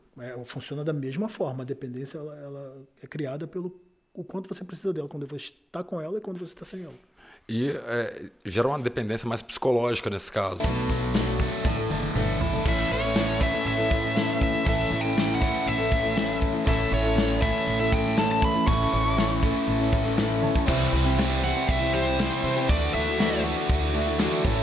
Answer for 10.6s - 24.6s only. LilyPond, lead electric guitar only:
\new Staff \with { instrumentName = "Lead electric guitar" } { \time 4/4 \key a \mixolydian \tempo 4 = 120 r1 | e''8 cis''4 e''8 e''4. e''8 | \tuplet 3/2 { e''4 g''8~ g''8 fis''4 } e''4. r8 | e''8 cis''4 e''8. e''16 g''8 a''16 a''16 b''8 |
cis'''2.~ cis'''8 r8 | r4. fis''8 e''8 c''4. | d''8 e''4 r2 r8 | }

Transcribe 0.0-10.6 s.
É, funciona da mesma forma. A dependência ela, ela é criada pelo o quanto você precisa dela, quando você está com ela e quando você está sem ela. E é, gera uma dependência mais psicológica nesse caso.